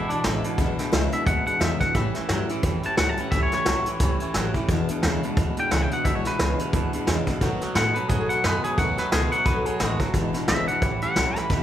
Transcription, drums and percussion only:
0.10 closed hi-hat medium
0.24 snare loud
0.24 closed hi-hat medium
0.44 closed hi-hat medium
0.58 kick loud
0.58 closed hi-hat medium
0.79 snare soft
0.79 closed hi-hat medium
0.93 snare loud
0.93 closed hi-hat medium
1.12 closed hi-hat medium
1.27 kick loud
1.27 closed hi-hat medium
1.47 closed hi-hat medium
1.61 snare loud
1.61 closed hi-hat medium
1.81 kick medium
1.81 snare soft
1.81 closed hi-hat medium
1.95 kick loud
1.95 snare soft
1.95 closed hi-hat medium
2.15 snare soft
2.15 closed hi-hat medium
2.29 snare loud
2.29 closed hi-hat medium
2.49 closed hi-hat medium
2.63 kick loud
2.63 snare soft
2.63 closed hi-hat medium
2.83 closed hi-hat medium
2.97 snare loud
2.97 closed hi-hat medium
3.17 closed hi-hat medium
3.32 kick loud
3.32 snare soft
3.32 closed hi-hat medium
3.52 snare soft
3.52 closed hi-hat medium
3.66 snare loud
3.66 closed hi-hat medium
3.86 closed hi-hat medium
4.00 kick loud
4.00 snare soft
4.00 closed hi-hat medium
4.20 closed hi-hat medium
4.34 snare loud
4.34 closed hi-hat medium
4.54 kick medium
4.54 closed hi-hat medium
4.68 kick loud
4.68 closed hi-hat medium
4.88 closed hi-hat medium
5.03 snare loud
5.03 closed hi-hat medium
5.23 closed hi-hat medium
5.37 kick loud
5.37 snare soft
5.37 closed hi-hat medium
5.57 closed hi-hat medium
5.71 snare loud
5.71 closed hi-hat medium
5.91 closed hi-hat medium
6.05 kick loud
6.05 snare soft
6.05 closed hi-hat medium
6.25 snare soft
6.25 closed hi-hat medium
6.39 snare loud
6.39 closed hi-hat medium
6.59 closed hi-hat medium
6.73 kick loud
6.73 snare soft
6.73 closed hi-hat medium
6.93 closed hi-hat medium
7.07 snare loud
7.07 closed hi-hat medium
7.27 kick medium
7.27 snare soft
7.27 closed hi-hat medium
7.41 kick loud
7.41 snare soft
7.41 closed hi-hat medium
7.61 snare soft
7.61 closed hi-hat medium
7.75 snare loud
7.75 closed hi-hat medium
7.95 closed hi-hat medium
8.09 kick loud
8.09 closed hi-hat medium
8.30 closed hi-hat medium
8.44 snare loud
8.44 closed hi-hat medium
8.64 closed hi-hat medium
8.78 kick loud
8.78 closed hi-hat medium
8.98 snare soft
8.98 closed hi-hat medium
9.12 snare loud
9.12 closed hi-hat medium
9.32 closed hi-hat medium
9.46 kick loud
9.46 snare soft
9.46 closed hi-hat medium
9.66 closed hi-hat medium
9.80 snare loud
9.80 closed hi-hat medium
10.00 kick medium
10.00 snare soft
10.00 closed hi-hat medium
10.14 kick loud
10.14 snare soft
10.14 closed hi-hat medium
10.34 snare soft
10.34 closed hi-hat medium
10.48 snare loud
10.48 closed hi-hat medium
10.68 closed hi-hat medium
10.82 kick loud
10.82 closed hi-hat medium
11.02 closed hi-hat medium
11.16 snare loud
11.16 closed hi-hat medium
11.36 snare soft
11.36 closed hi-hat medium
11.50 kick loud
11.50 snare soft
11.50 closed hi-hat medium

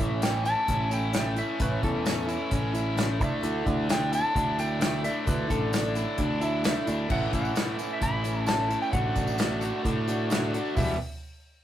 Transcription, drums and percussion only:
0.00 kick medium
0.00 closed hi-hat medium
0.22 snare loud
0.22 closed hi-hat medium
0.22 tambourine medium
0.45 closed hi-hat medium
0.45 tambourine medium
0.68 kick medium
0.68 closed hi-hat medium
0.91 closed hi-hat medium
0.91 tambourine medium
1.13 snare loud
1.13 closed hi-hat loud
1.13 tambourine medium
1.36 closed hi-hat medium
1.36 tambourine medium
1.60 kick loud
1.60 closed hi-hat medium
1.60 tambourine medium
1.83 kick medium
1.83 closed hi-hat medium
2.05 snare loud
2.05 closed hi-hat medium
2.05 tambourine medium
2.29 closed hi-hat medium
2.29 tambourine medium
2.51 kick medium
2.51 closed hi-hat medium
2.75 closed hi-hat medium
2.75 tambourine medium
2.97 snare loud
2.97 closed hi-hat medium
2.97 tambourine medium
3.21 kick loud
3.21 closed hi-hat medium
3.21 tambourine medium
3.43 closed hi-hat medium
3.43 tambourine medium
3.66 kick medium
3.66 closed hi-hat medium
3.89 snare loud
3.89 closed hi-hat medium
3.89 tambourine medium
4.13 closed hi-hat medium
4.13 tambourine medium
4.35 kick medium
4.35 closed hi-hat medium
4.59 closed hi-hat medium
4.59 tambourine medium
4.81 snare loud
4.81 closed hi-hat loud
4.81 tambourine medium
5.04 closed hi-hat medium
5.04 tambourine medium
5.27 kick medium
5.27 closed hi-hat medium
5.27 tambourine medium
5.50 kick medium
5.50 closed hi-hat medium
5.50 tambourine soft
5.73 snare loud
5.73 closed hi-hat medium
5.73 tambourine medium
5.95 closed hi-hat medium
5.95 tambourine medium
6.18 kick medium
6.18 closed hi-hat medium
6.41 closed hi-hat medium
6.41 tambourine medium
6.64 snare loud
6.64 closed hi-hat loud
6.64 tambourine medium
6.87 closed hi-hat medium
6.87 tambourine medium
7.10 kick loud
7.10 crash medium
7.33 kick medium
7.33 closed hi-hat medium
7.33 tambourine medium
7.45 tambourine medium
7.55 snare loud
7.55 closed hi-hat medium
7.55 tambourine medium
7.79 closed hi-hat medium
7.79 tambourine medium
8.02 kick medium
8.02 closed hi-hat medium
8.02 tambourine soft
8.24 closed hi-hat medium
8.24 tambourine medium
8.47 snare loud
8.47 closed hi-hat medium
8.47 tambourine loud
8.70 closed hi-hat medium
8.70 tambourine soft
8.82 tambourine soft
8.93 kick loud
8.93 closed hi-hat medium
9.16 kick medium
9.16 closed hi-hat medium
9.16 tambourine medium
9.27 tambourine medium
9.38 snare loud
9.38 closed hi-hat medium
9.38 tambourine loud
9.61 closed hi-hat medium
9.61 tambourine medium
9.85 kick medium
9.85 closed hi-hat medium
9.85 tambourine soft
10.08 closed hi-hat medium
10.08 tambourine medium
10.30 snare loud
10.30 closed hi-hat medium
10.30 tambourine medium
10.54 closed hi-hat medium
10.54 tambourine soft
10.65 tambourine soft
10.77 kick medium
10.77 floor tom medium
10.77 open hi-hat medium
10.77 tambourine medium

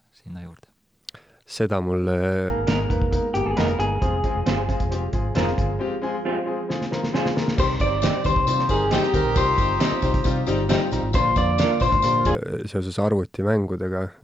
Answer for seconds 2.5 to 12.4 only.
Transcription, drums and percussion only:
2.67 snare loud
2.67 closed hi-hat loud
2.90 kick medium
2.90 closed hi-hat medium
3.02 kick medium
3.13 kick medium
3.13 closed hi-hat loud
3.35 closed hi-hat medium
3.57 snare medium
3.57 closed hi-hat medium
3.68 closed hi-hat soft
3.80 closed hi-hat medium
4.02 kick loud
4.02 closed hi-hat medium
4.24 kick medium
4.24 closed hi-hat medium
4.46 snare loud
4.46 closed hi-hat medium
4.69 kick medium
4.69 closed hi-hat medium
4.80 kick medium
4.80 closed hi-hat medium
4.92 closed hi-hat medium
5.13 kick medium
5.13 closed hi-hat medium
5.35 snare medium
5.35 closed hi-hat medium
5.47 snare soft
5.58 kick medium
5.58 closed hi-hat medium
6.70 snare medium
6.81 snare soft
6.92 snare medium
7.04 snare medium
7.15 snare medium
7.26 snare medium
7.37 snare medium
7.48 snare medium
7.58 kick loud
7.58 crash medium
7.58 tambourine medium
7.80 kick medium
7.80 closed hi-hat medium
7.80 tambourine soft
8.02 snare loud
8.02 closed hi-hat medium
8.02 tambourine medium
8.24 kick medium
8.24 closed hi-hat medium
8.24 tambourine soft
8.36 kick medium
8.47 closed hi-hat loud
8.47 tambourine medium
8.59 snare soft
8.69 kick medium
8.69 closed hi-hat medium
8.69 tambourine medium
8.91 snare loud
8.91 closed hi-hat medium
8.91 tambourine medium
9.03 snare soft
9.14 kick medium
9.14 closed hi-hat medium
9.14 tambourine soft
9.36 kick loud
9.36 closed hi-hat medium
9.36 tambourine medium
9.58 kick medium
9.58 closed hi-hat medium
9.58 tambourine soft
9.80 snare loud
9.80 closed hi-hat loud
9.80 tambourine medium
10.02 kick medium
10.02 closed hi-hat medium
10.02 tambourine soft
10.14 kick medium
10.14 closed hi-hat medium
10.24 kick loud
10.24 closed hi-hat loud
10.24 tambourine medium
10.47 closed hi-hat medium
10.47 tambourine medium
10.69 snare loud
10.69 closed hi-hat medium
10.69 tambourine medium
10.92 closed hi-hat medium
10.92 tambourine soft
11.13 kick loud
11.13 closed hi-hat medium
11.13 tambourine medium
11.36 kick medium
11.36 closed hi-hat medium
11.36 tambourine soft
11.58 snare loud
11.58 closed hi-hat loud
11.58 tambourine medium
11.80 kick medium
11.80 closed hi-hat medium
11.80 tambourine medium
11.92 kick medium
11.92 closed hi-hat medium
12.02 closed hi-hat loud
12.02 tambourine medium
12.25 kick medium
12.25 closed hi-hat medium
12.25 tambourine medium

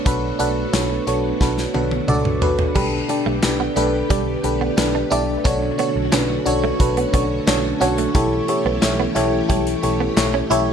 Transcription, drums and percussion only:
0.06 kick loud
0.06 closed hi-hat medium
0.40 closed hi-hat medium
0.73 snare loud
0.73 closed hi-hat medium
1.07 closed hi-hat medium
1.41 kick medium
1.41 snare soft
1.58 snare soft
1.74 high tom medium
1.91 high tom medium
2.08 mid tom medium
2.25 mid tom medium
2.42 floor tom medium
2.59 floor tom medium
2.76 kick loud
2.76 crash medium
3.09 closed hi-hat medium
3.43 snare loud
3.43 clap medium
3.43 closed hi-hat medium
3.77 clap medium
3.77 closed hi-hat medium
4.10 kick medium
4.10 closed hi-hat medium
4.44 closed hi-hat medium
4.78 snare loud
4.78 clap medium
4.78 closed hi-hat medium
5.12 closed hi-hat medium
5.45 kick loud
5.45 closed hi-hat medium
5.79 closed hi-hat medium
6.12 snare loud
6.12 clap medium
6.12 closed hi-hat medium
6.46 closed hi-hat medium
6.80 kick medium
6.80 closed hi-hat medium
6.97 closed hi-hat soft
7.14 kick medium
7.14 closed hi-hat medium
7.48 snare loud
7.48 clap medium
7.48 closed hi-hat medium
7.81 closed hi-hat medium
7.98 closed hi-hat medium
8.15 kick loud
8.15 closed hi-hat medium
8.48 closed hi-hat medium
8.82 snare loud
8.82 clap medium
8.82 closed hi-hat medium
9.16 clap medium
9.16 closed hi-hat medium
9.50 kick medium
9.50 closed hi-hat medium
9.67 closed hi-hat medium
9.83 closed hi-hat medium
10.17 snare loud
10.17 clap medium
10.17 closed hi-hat medium
10.51 closed hi-hat medium

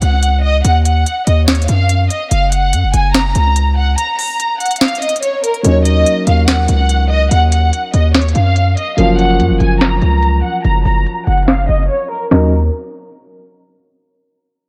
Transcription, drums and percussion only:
0.02 closed hi-hat medium
0.23 closed hi-hat medium
0.65 closed hi-hat medium
0.85 closed hi-hat medium
1.06 closed hi-hat medium
1.27 closed hi-hat medium
1.48 snare loud
1.48 closed hi-hat medium
1.55 closed hi-hat medium
1.62 closed hi-hat medium
1.68 closed hi-hat medium
1.89 closed hi-hat medium
2.10 closed hi-hat medium
2.31 closed hi-hat medium
2.52 closed hi-hat medium
2.73 closed hi-hat medium
2.94 closed hi-hat medium
3.14 snare loud
3.14 closed hi-hat medium
3.35 closed hi-hat medium
3.56 closed hi-hat medium
3.98 closed hi-hat medium
4.19 open hi-hat medium
4.40 closed hi-hat medium
4.60 closed hi-hat medium
4.66 closed hi-hat medium
4.71 closed hi-hat medium
4.76 closed hi-hat medium
4.81 snare loud
4.81 closed hi-hat soft
4.88 closed hi-hat soft
4.95 closed hi-hat medium
5.02 closed hi-hat medium
5.09 closed hi-hat medium
5.16 closed hi-hat medium
5.23 closed hi-hat medium
5.44 closed hi-hat medium
5.54 closed hi-hat soft
5.64 closed hi-hat medium
5.85 closed hi-hat medium
6.06 closed hi-hat medium
6.27 closed hi-hat medium
6.48 snare loud
6.48 closed hi-hat medium
6.68 closed hi-hat medium
6.89 closed hi-hat medium
7.31 closed hi-hat medium
7.52 closed hi-hat medium
7.73 closed hi-hat medium
7.94 closed hi-hat medium
8.15 snare loud
8.15 closed hi-hat medium
8.21 closed hi-hat medium
8.28 closed hi-hat medium
8.35 closed hi-hat medium
8.56 closed hi-hat medium
8.77 closed hi-hat medium
8.98 closed hi-hat medium
9.19 closed hi-hat medium
9.40 closed hi-hat medium
9.60 closed hi-hat medium
9.81 snare loud
9.81 closed hi-hat medium
10.02 closed hi-hat medium
10.23 closed hi-hat medium
10.64 closed hi-hat medium
10.85 open hi-hat medium
11.06 closed hi-hat medium
11.27 closed hi-hat medium
11.32 closed hi-hat medium
11.37 closed hi-hat medium
11.43 closed hi-hat medium
11.48 snare loud
11.48 closed hi-hat soft
11.55 closed hi-hat soft
11.62 closed hi-hat medium
11.69 closed hi-hat medium
11.76 closed hi-hat medium
11.83 closed hi-hat medium
12.31 snare loud

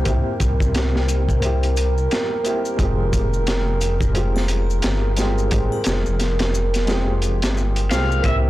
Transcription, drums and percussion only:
0.05 kick medium
0.05 closed hi-hat medium
0.05 maracas soft
0.40 kick loud
0.40 closed hi-hat medium
0.40 maracas medium
0.60 kick medium
0.60 maracas medium
0.75 snare loud
0.75 closed hi-hat medium
0.75 maracas soft
0.96 snare soft
1.08 closed hi-hat medium
1.08 maracas loud
1.29 kick medium
1.29 maracas soft
1.42 closed hi-hat medium
1.42 maracas soft
1.63 closed hi-hat soft
1.77 closed hi-hat medium
1.77 maracas medium
1.98 maracas soft
2.11 snare loud
2.11 closed hi-hat medium
2.11 maracas soft
2.45 closed hi-hat medium
2.45 maracas medium
2.65 maracas medium
2.79 kick loud
2.79 closed hi-hat medium
2.79 maracas soft
3.13 kick medium
3.13 closed hi-hat medium
3.13 maracas medium
3.33 maracas soft
3.47 snare loud
3.47 closed hi-hat medium
3.47 maracas soft
3.81 closed hi-hat medium
3.81 maracas medium
4.01 kick medium
4.01 maracas soft
4.15 closed hi-hat medium
4.15 maracas soft
4.36 snare soft
4.36 triangle medium
4.48 closed hi-hat medium
4.48 maracas medium
4.70 maracas soft
4.82 snare loud
4.82 closed hi-hat medium
4.82 maracas soft
5.16 snare soft
5.16 closed hi-hat medium
5.16 maracas medium
5.38 maracas soft
5.51 kick loud
5.51 closed hi-hat medium
5.51 maracas soft
5.72 triangle medium
5.84 snare loud
5.84 closed hi-hat medium
5.84 maracas medium
6.06 maracas soft
6.19 snare soft
6.19 closed hi-hat medium
6.19 maracas soft
6.39 snare loud
6.39 closed hi-hat medium
6.54 maracas medium
6.74 snare soft
6.74 closed hi-hat medium
6.74 maracas soft
6.87 snare loud
6.87 closed hi-hat medium
6.87 maracas soft
7.22 closed hi-hat medium
7.22 maracas medium
7.42 snare loud
7.42 closed hi-hat medium
7.42 maracas soft
7.57 maracas soft
7.76 closed hi-hat medium
7.91 snare loud
7.91 closed hi-hat medium
7.91 maracas medium
8.12 maracas soft
8.24 kick loud
8.24 closed hi-hat medium

